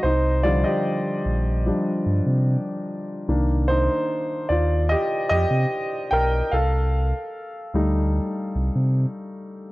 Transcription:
<<
  \new Staff \with { instrumentName = "Grand piano" } { \time 4/4 \key c \minor \tempo 4 = 74 <ees' c''>8 <f' d''>16 <g' ees''>4. r4. r16 | r8 <ees' c''>4 <f' d''>8 <g' ees''>8 <g' ees''>4 <bes' g''>8 | <a' f''>2. r4 | }
  \new Staff \with { instrumentName = "Grand piano" } { \clef bass \time 4/4 \key c \minor r8 <d f g>4. <f g d'>8 r4. | <ees bes d'>8 r2. r8 | r4. <g a ees'>8 r2 | }
  \new Staff \with { instrumentName = "Sub bass" } { \clef bass \time 4/4 \key c \minor c,4 r8 bes,,8. r16 g,16 c8 r8. | c,4 r8 ees,8. r16 f,16 c16 r8 b,,8 | c,4 r8 d,8. r16 c,16 c8 r8. | }
>>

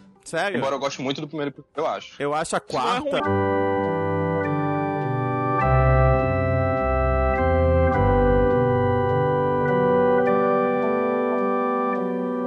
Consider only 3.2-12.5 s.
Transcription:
<<
  \new Staff \with { instrumentName = "Pipe organ" } { \time 4/4 \key g \major \tempo 4 = 52 << { b'4 d''4 e''4. c''8 | b'4. b'8 d''4. r8 | } \\ { <d' g'>2 <c' g'>2 | <b g'>1 | } >> }
  \new Staff \with { instrumentName = "Pipe organ" } { \clef bass \time 4/4 \key g \major <g, g>8 e8 d8 b,8 <c, c>8 fis,8 c,8 e,8 | <g,, g,>8 b,8 d8 fis8 g8 a8 g8 fis8 | }
>>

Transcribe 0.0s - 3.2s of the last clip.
Sério? Embora eu goste muito do primeiro episódio, eu acho. Eu acho a Isso não é quarta.